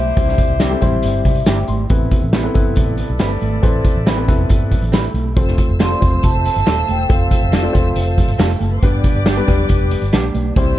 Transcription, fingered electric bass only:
Already playing: B1
0.17 C2
0.50 C2
0.82 A1
1.04 G1
1.25 C3
1.47 G1
1.68 G#1
1.90 A1
2.23 A1
2.55 G1
2.77 A1
3.10 B1
3.20 G1
3.42 G#1
3.63 A1
3.96 A1
4.29 F1
4.50 G1
4.82 A1
5.14 B1
5.37 F1
5.69 F1
6.02 E1
6.24 F1
6.56 G1
6.67 D#1
6.89 E1
7.10 F1
7.43 F1
7.75 E1
7.96 F1
8.28 G1
8.39 F1
8.61 F#1
8.83 G1
9.15 G1
9.48 E1
9.70 F1
10.02 G1
10.13 A#1
10.35 B1
10.56 C2

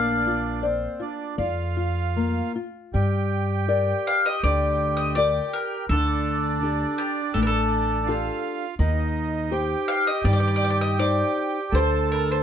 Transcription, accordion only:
Already playing: D4
0.62 C4
1.01 D4
1.38 F4
2.94 G4
5.90 D4
8.06 F4
8.79 D#4
9.51 G4
11.71 A4

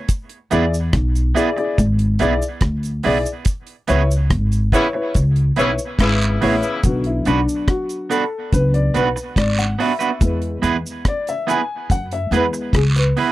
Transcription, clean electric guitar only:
0.51 B3 E4 G#4 D5
1.35 B3 E4 G#4 D5
1.57 muted clean electric guitar stroke
2.20 B3 E4 G#4 D5
3.04 B3 E4 G#4 D5
3.88 B3 E4 G#4 C#5
4.73 B3 E4 G#4 C#5
4.93 muted clean electric guitar stroke
5.56 B3 E4 G#4 C#5
6.41 B3 E4 G#4 C#5
7.26 B3 D4 F#4 B4
8.10 B3 D4 F#4 B4
8.94 B3 D4 F#4 B4
9.16 muted clean electric guitar stroke
9.79 B3 D4 F#4 B4
9.99 B3 D4 F#4 B4
10.62 B3 E4 G#4 B4
11.47 B3 E4 G#4 B4
12.32 B3 E4 G#4 B4
12.53 muted clean electric guitar stroke
13.17 B3 E4 G#4 B4

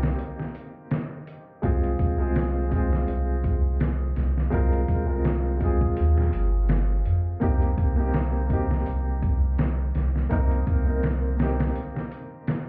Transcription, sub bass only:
Already playing: C2
1.64 C2
2.00 C2
3.09 C2
4.18 C2
4.53 C2
4.89 C2
5.98 D#2
6.34 G1
7.06 F2
7.42 C2
7.78 C2
8.87 C2
9.96 C2
10.31 C2
10.67 C2

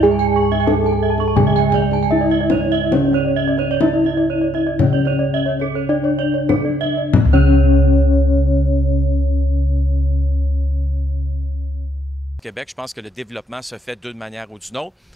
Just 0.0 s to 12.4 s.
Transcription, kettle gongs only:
Already playing: G#2
0.03 G#4
0.68 D4
1.37 C#3
2.12 D4
2.93 C#4
3.82 D4
4.80 C#3
5.89 D4
7.25 C#2

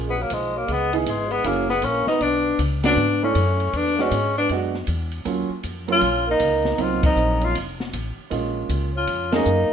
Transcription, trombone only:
0.06 G#3
0.19 F#3
0.31 F3
0.56 F#3
0.68 G#3
0.93 B2
1.07 E3
1.31 G#3
1.46 F#3
1.70 G#3
1.85 A#3
2.09 B3
2.22 B3
2.85 B3
3.24 A3
3.75 B3
4.00 G#3
4.37 B3
5.89 C#4
6.27 A#3
6.79 C4
7.04 C4
7.43 C#4
8.94 C#4
9.33 A#3

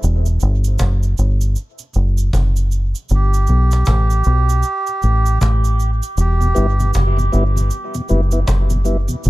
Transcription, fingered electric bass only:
0.04 E1
0.43 G1
0.81 F#1
1.19 G1
1.96 F#1
2.34 F#1
3.11 G1
3.49 B1
3.88 A1
4.27 B1
5.04 A1
5.42 A1
6.17 E1
6.57 G1
6.96 F#1
7.34 G1
8.11 F#1
8.48 F#1
9.26 G1

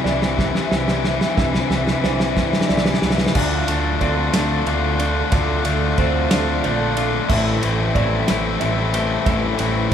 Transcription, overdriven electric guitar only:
0.00 E3
0.08 C3 E3
0.15 C3 E3
0.23 C3 E3
0.30 C3 E3
0.37 C3 E3
0.45 C3 E3
0.52 C3 E3
0.61 C3 E3
0.68 C3 E3
0.76 C3 E3
0.84 C3 E3
0.91 C3 E3
0.98 C3 E3
1.06 C3 E3
1.13 C3 E3
1.21 C3 E3
1.29 C3 E3
1.37 C3 E3
1.45 C3 E3
1.51 C3 E3
1.60 C3 E3
1.68 C3 E3
1.75 C3 E3
1.83 C3 E3
1.89 C3 E3
1.99 C3 E3
2.06 C3 E3
2.14 C3 E3
2.21 C3 E3
2.29 C3 E3
2.35 C3 E3
2.44 C3 E3
2.51 C3 E3
2.59 C3 E3
2.67 C3 E3
2.74 C3 E3
2.82 C3 E3
2.89 C3 E3
2.97 C3 E3
3.05 C3 E3
3.12 C3 E3
3.20 C3 E3
3.27 C3 E3
3.35 D3 A3 D4 F4
3.68 D3 A3 D4 F4
4.01 D3 A3 D4 F4
4.34 D3 A3 D4 F4
4.67 D3 A3 D4 F4
4.99 D3 A3 D4 F4
5.32 D3 A3 D4 F4
5.65 D3 A3 D4 F4
5.98 D3 A3 D4 F4
6.31 D3 A3 D4 F4
6.64 D3 A3 D4 F4
6.97 D3 A3 D4 F4
7.31 A2 E3 A3 C4 E4
7.63 A2 E3 A3 C4 E4
7.96 A2 E3 A3 C4 E4
8.29 A2 E3 A3 C4 E4
8.62 A2 E3 A3 C4 E4
8.94 A2 E3 A3 C4 E4
9.27 A2 E3 A3 C4 E4
9.60 A2 E3 A3 C4 E4

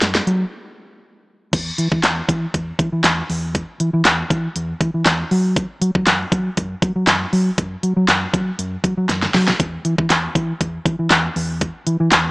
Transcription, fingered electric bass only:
0.02 F#2
0.27 F#3
1.53 E2
1.78 E3
1.92 E3
2.04 E2
2.29 E3
2.54 E2
2.79 E3
2.92 E3
3.04 E2
3.30 E2
3.80 E3
3.93 E3
4.05 E2
4.30 E3
4.56 E2
4.81 E3
4.94 E3
5.06 E2
5.31 F#3
5.81 F#3
5.95 F#3
6.07 F#2
6.32 F#3
6.57 F#2
6.82 F#3
6.96 F#3
7.08 F#2
7.33 F#3
7.58 F#2
7.83 F#3
7.96 F#3
8.08 F#2
8.34 F#3
8.59 F#2
8.84 F#3
8.97 F#3
9.09 F#2
9.34 F#3
9.60 E2
9.85 E3
9.98 E3
10.10 E2
10.35 E3
10.61 E2
10.85 E3
10.99 E3
11.11 E2
11.36 E2
11.87 E3
12.00 E3
12.12 E2

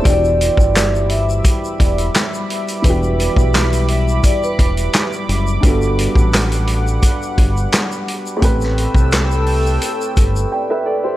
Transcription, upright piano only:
Already playing: C5
0.02 E3 B3 D4
0.08 F#4 G4
2.82 E3 B3 D4
2.88 F#4 G4
5.61 G2 G3 B3
5.66 F#4 A4
8.37 A2 A3 C4
8.43 G4 B4
10.52 D5 G5
10.70 B4 E5
10.86 A4 D5
11.04 G4 C5

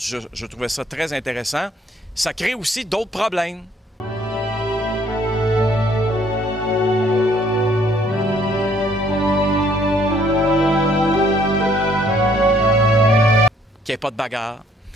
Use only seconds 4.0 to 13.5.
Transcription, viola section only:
4.04 G4
5.06 A4
6.09 F#4
8.11 G4
9.12 D4
10.11 E4
11.13 G4
11.61 B4
12.11 C#5
13.10 D5

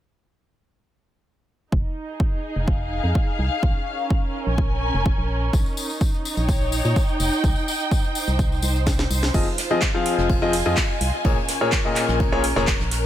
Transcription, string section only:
1.72 D#4
2.10 G#4
2.59 F5
3.63 C#4
3.96 A#4
4.49 G#5
5.54 D#4
6.36 C#5 G5
7.94 C5
9.34 F4
9.74 G#5
10.11 D#5
11.25 C#4
11.40 A#4

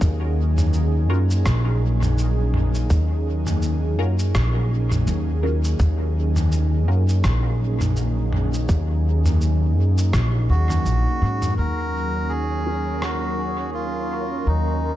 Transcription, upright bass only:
0.01 D#2
1.10 F#2
1.46 A#1
2.90 D#2
3.99 F#2
4.35 A#1
5.07 D#2
5.80 D#2
6.88 F#2
7.24 A#1
8.69 D#2
9.77 F#2
10.13 A#1
10.49 D#2
10.86 A#1
11.22 G#2
11.58 D#2
14.47 D#2

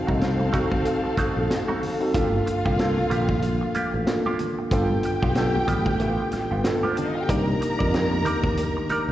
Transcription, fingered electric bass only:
0.09 C2
1.18 muted fingered electric bass stroke
1.37 A#1
2.14 G1
2.66 C2
3.10 A#1
3.76 muted fingered electric bass stroke
3.94 A1
4.72 G1
5.22 B1
5.68 A1
6.33 muted fingered electric bass stroke
6.51 G1
7.29 C2
7.81 F2
8.26 D#2
8.90 muted fingered electric bass stroke

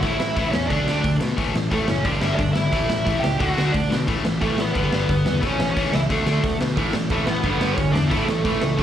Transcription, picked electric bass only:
0.03 A1
0.20 A1
0.37 A1
0.54 E2
0.71 D2
0.87 D2
1.05 D2
1.21 B2
1.38 A1
1.55 A1
1.72 A1
1.88 F#1
2.05 G1
2.22 G1
2.39 G1
2.57 G#1
2.73 A1
2.90 A1
3.07 A1
3.24 C#2
3.41 D2
3.58 D2
3.75 D2
3.92 B2
4.08 A1
4.26 A1
4.42 A1
4.59 A1
4.76 G1
4.92 G1
5.09 G1
5.26 E2
5.43 A1
5.59 A1
5.77 A1
5.92 C#2
6.11 D2
6.26 D2
6.44 D2
6.61 B2
6.77 A1
6.94 A1
7.10 A1
7.28 A1
7.44 G1
7.61 G1
7.78 G1
7.94 E2
8.12 A1
8.28 A1
8.45 A1
8.62 C#2
8.79 D2

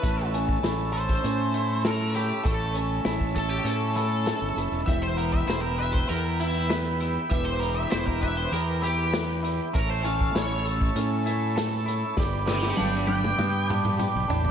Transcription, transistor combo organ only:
0.00 C#4 A5 E6
4.86 B3 G5
7.33 D6
9.75 C#5 A5 E6
12.19 B4 D5 G5 D6

